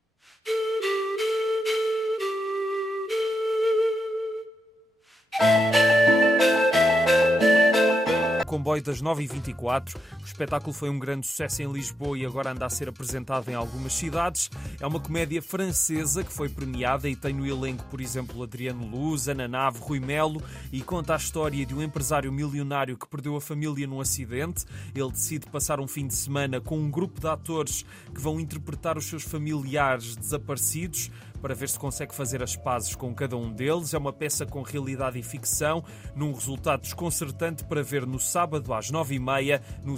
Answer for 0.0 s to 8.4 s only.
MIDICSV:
0, 0, Header, 1, 4, 480
1, 0, Start_track
1, 0, Key_signature, 0, "minor"
1, 0, Tempo, 500000
1, 8093, End_track
2, 0, Start_track
2, 0, Title_t, "Pan flute"
2, 0, Program_c, 0, 75
2, 449, Note_on_c, 0, 69, 71
2, 784, Note_on_c, 0, 67, 67
2, 798, Note_off_c, 0, 69, 0
2, 1131, Note_on_c, 0, 69, 75
2, 1146, Note_off_c, 0, 67, 0
2, 1566, Note_off_c, 0, 69, 0
2, 1585, Note_on_c, 0, 69, 78
2, 2107, Note_on_c, 0, 67, 74
2, 2121, Note_off_c, 0, 69, 0
2, 2958, Note_off_c, 0, 67, 0
2, 2967, Note_on_c, 0, 69, 78
2, 4225, Note_off_c, 0, 69, 0
2, 5119, Note_on_c, 0, 79, 63
2, 5183, Note_on_c, 0, 76, 92
2, 5198, Note_off_c, 0, 79, 0
2, 5495, Note_on_c, 0, 74, 101
2, 5509, Note_off_c, 0, 76, 0
2, 6144, Note_on_c, 0, 72, 83
2, 6158, Note_off_c, 0, 74, 0
2, 6452, Note_off_c, 0, 72, 0
2, 6458, Note_on_c, 0, 76, 82
2, 6786, Note_on_c, 0, 72, 82
2, 6801, Note_off_c, 0, 76, 0
2, 7102, Note_off_c, 0, 72, 0
2, 7108, Note_on_c, 0, 74, 77
2, 7427, Note_on_c, 0, 72, 78
2, 7442, Note_off_c, 0, 74, 0
2, 7741, Note_off_c, 0, 72, 0
2, 7747, Note_on_c, 0, 72, 87
2, 8093, Note_off_c, 0, 72, 0
2, 8093, End_track
3, 0, Start_track
3, 0, Title_t, "Charango"
3, 0, Program_c, 1, 24
3, 5177, Note_on_c, 1, 72, 71
3, 5179, Note_on_c, 1, 76, 72
3, 5186, Note_on_c, 1, 64, 67
3, 5187, Note_on_c, 1, 69, 75
3, 5190, Note_on_c, 1, 81, 80
3, 5323, Note_off_c, 1, 81, 0
3, 5333, Note_off_c, 1, 69, 0
3, 5335, Note_on_c, 1, 81, 44
3, 5340, Note_off_c, 1, 64, 0
3, 5341, Note_off_c, 1, 72, 0
3, 5342, Note_off_c, 1, 76, 0
3, 5345, Note_on_c, 1, 69, 40
3, 5351, Note_on_c, 1, 64, 41
3, 5495, Note_off_c, 1, 64, 0
3, 5500, Note_off_c, 1, 81, 0
3, 5501, Note_off_c, 1, 69, 0
3, 5505, Note_on_c, 1, 72, 70
3, 5506, Note_on_c, 1, 64, 78
3, 5506, Note_on_c, 1, 76, 73
3, 5512, Note_on_c, 1, 69, 71
3, 5514, Note_on_c, 1, 81, 78
3, 5650, Note_off_c, 1, 81, 0
3, 5657, Note_off_c, 1, 69, 0
3, 5662, Note_on_c, 1, 81, 49
3, 5665, Note_off_c, 1, 64, 0
3, 5665, Note_off_c, 1, 72, 0
3, 5665, Note_off_c, 1, 76, 0
3, 5668, Note_on_c, 1, 69, 42
3, 5677, Note_on_c, 1, 64, 39
3, 5815, Note_off_c, 1, 64, 0
3, 5818, Note_off_c, 1, 69, 0
3, 5820, Note_off_c, 1, 81, 0
3, 5822, Note_on_c, 1, 76, 51
3, 5826, Note_on_c, 1, 64, 56
3, 5830, Note_on_c, 1, 69, 55
3, 5832, Note_on_c, 1, 81, 53
3, 5964, Note_off_c, 1, 81, 0
3, 5970, Note_off_c, 1, 69, 0
3, 5975, Note_on_c, 1, 81, 47
3, 5977, Note_off_c, 1, 64, 0
3, 5981, Note_on_c, 1, 69, 45
3, 5983, Note_off_c, 1, 76, 0
3, 5989, Note_on_c, 1, 64, 39
3, 6124, Note_off_c, 1, 64, 0
3, 6131, Note_off_c, 1, 69, 0
3, 6131, Note_off_c, 1, 81, 0
3, 6132, Note_on_c, 1, 72, 73
3, 6135, Note_on_c, 1, 64, 72
3, 6135, Note_on_c, 1, 76, 65
3, 6142, Note_on_c, 1, 69, 70
3, 6142, Note_on_c, 1, 81, 78
3, 6284, Note_off_c, 1, 81, 0
3, 6294, Note_off_c, 1, 69, 0
3, 6296, Note_on_c, 1, 81, 54
3, 6297, Note_off_c, 1, 72, 0
3, 6299, Note_off_c, 1, 64, 0
3, 6299, Note_off_c, 1, 76, 0
3, 6306, Note_on_c, 1, 69, 46
3, 6310, Note_on_c, 1, 64, 40
3, 6448, Note_off_c, 1, 64, 0
3, 6454, Note_off_c, 1, 69, 0
3, 6459, Note_off_c, 1, 81, 0
3, 6459, Note_on_c, 1, 72, 70
3, 6460, Note_on_c, 1, 64, 73
3, 6460, Note_on_c, 1, 76, 68
3, 6465, Note_on_c, 1, 69, 71
3, 6469, Note_on_c, 1, 81, 78
3, 6609, Note_off_c, 1, 81, 0
3, 6614, Note_off_c, 1, 69, 0
3, 6620, Note_off_c, 1, 64, 0
3, 6620, Note_off_c, 1, 72, 0
3, 6620, Note_off_c, 1, 76, 0
3, 6621, Note_on_c, 1, 81, 49
3, 6625, Note_on_c, 1, 69, 41
3, 6636, Note_on_c, 1, 64, 39
3, 6767, Note_off_c, 1, 64, 0
3, 6772, Note_off_c, 1, 81, 0
3, 6774, Note_off_c, 1, 69, 0
3, 6779, Note_on_c, 1, 64, 78
3, 6779, Note_on_c, 1, 72, 68
3, 6779, Note_on_c, 1, 76, 77
3, 6784, Note_on_c, 1, 81, 77
3, 6785, Note_on_c, 1, 69, 79
3, 6920, Note_off_c, 1, 81, 0
3, 6929, Note_off_c, 1, 69, 0
3, 6932, Note_on_c, 1, 81, 44
3, 6936, Note_off_c, 1, 64, 0
3, 6939, Note_off_c, 1, 72, 0
3, 6939, Note_off_c, 1, 76, 0
3, 6941, Note_on_c, 1, 69, 48
3, 6948, Note_on_c, 1, 64, 36
3, 7091, Note_off_c, 1, 64, 0
3, 7095, Note_off_c, 1, 81, 0
3, 7096, Note_off_c, 1, 69, 0
3, 7096, Note_on_c, 1, 76, 51
3, 7102, Note_on_c, 1, 64, 51
3, 7108, Note_on_c, 1, 69, 54
3, 7109, Note_on_c, 1, 81, 58
3, 7248, Note_off_c, 1, 81, 0
3, 7257, Note_off_c, 1, 76, 0
3, 7259, Note_off_c, 1, 69, 0
3, 7259, Note_on_c, 1, 81, 45
3, 7260, Note_off_c, 1, 64, 0
3, 7270, Note_on_c, 1, 69, 46
3, 7275, Note_on_c, 1, 64, 35
3, 7413, Note_off_c, 1, 64, 0
3, 7417, Note_off_c, 1, 69, 0
3, 7418, Note_off_c, 1, 81, 0
3, 7421, Note_on_c, 1, 72, 72
3, 7421, Note_on_c, 1, 76, 72
3, 7424, Note_on_c, 1, 64, 63
3, 7428, Note_on_c, 1, 81, 73
3, 7429, Note_on_c, 1, 69, 76
3, 7571, Note_off_c, 1, 81, 0
3, 7578, Note_off_c, 1, 69, 0
3, 7579, Note_off_c, 1, 72, 0
3, 7579, Note_off_c, 1, 76, 0
3, 7580, Note_off_c, 1, 64, 0
3, 7582, Note_on_c, 1, 81, 48
3, 7589, Note_on_c, 1, 69, 49
3, 7593, Note_on_c, 1, 64, 40
3, 7729, Note_off_c, 1, 64, 0
3, 7733, Note_off_c, 1, 69, 0
3, 7734, Note_on_c, 1, 72, 66
3, 7735, Note_off_c, 1, 81, 0
3, 7740, Note_on_c, 1, 76, 69
3, 7741, Note_on_c, 1, 64, 78
3, 7744, Note_on_c, 1, 69, 75
3, 7746, Note_on_c, 1, 81, 68
3, 7882, Note_off_c, 1, 81, 0
3, 7891, Note_off_c, 1, 69, 0
3, 7894, Note_off_c, 1, 72, 0
3, 7894, Note_on_c, 1, 81, 45
3, 7897, Note_off_c, 1, 76, 0
3, 7898, Note_off_c, 1, 64, 0
3, 7903, Note_on_c, 1, 69, 44
3, 7910, Note_on_c, 1, 64, 38
3, 8051, Note_off_c, 1, 64, 0
3, 8053, Note_off_c, 1, 69, 0
3, 8054, Note_off_c, 1, 81, 0
3, 8058, Note_on_c, 1, 72, 62
3, 8060, Note_on_c, 1, 76, 71
3, 8062, Note_on_c, 1, 64, 70
3, 8093, Note_off_c, 1, 64, 0
3, 8093, Note_off_c, 1, 72, 0
3, 8093, Note_off_c, 1, 76, 0
3, 8093, End_track
4, 0, Start_track
4, 0, Title_t, "Nylon-string guitar"
4, 0, Program_c, 2, 24
4, 5195, Note_on_c, 2, 45, 59
4, 5810, Note_off_c, 2, 45, 0
4, 5823, Note_on_c, 2, 57, 46
4, 5826, Note_on_c, 2, 60, 43
4, 5832, Note_on_c, 2, 64, 49
4, 6334, Note_off_c, 2, 57, 0
4, 6336, Note_off_c, 2, 60, 0
4, 6338, Note_off_c, 2, 64, 0
4, 6466, Note_on_c, 2, 40, 61
4, 7082, Note_off_c, 2, 40, 0
4, 7109, Note_on_c, 2, 57, 46
4, 7113, Note_on_c, 2, 60, 41
4, 7115, Note_on_c, 2, 64, 53
4, 7615, Note_off_c, 2, 57, 0
4, 7618, Note_off_c, 2, 60, 0
4, 7618, Note_off_c, 2, 64, 0
4, 7742, Note_on_c, 2, 40, 65
4, 8093, Note_off_c, 2, 40, 0
4, 8093, End_track
0, 0, End_of_file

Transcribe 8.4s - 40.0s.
comboio das 9h24. O espetáculo foi um grande sucesso em Lisboa e agora anda a ser apresentado em algumas cidades. É uma comédia francesa que foi premiada e tem no elenco, por exemplo, Adriano Luz, Ana Nave, Rui Melo e conta a história de um empresário milionário que perdeu a família num acidente. Ele decide passar um fim de semana com um grupo de atores que vão interpretar os seus familiares desaparecidos para ver se consegue fazer as pazes com cada um deles. É uma peça com realidade e ficção, num resultado desconcertante para ver no sábado às nove e meia no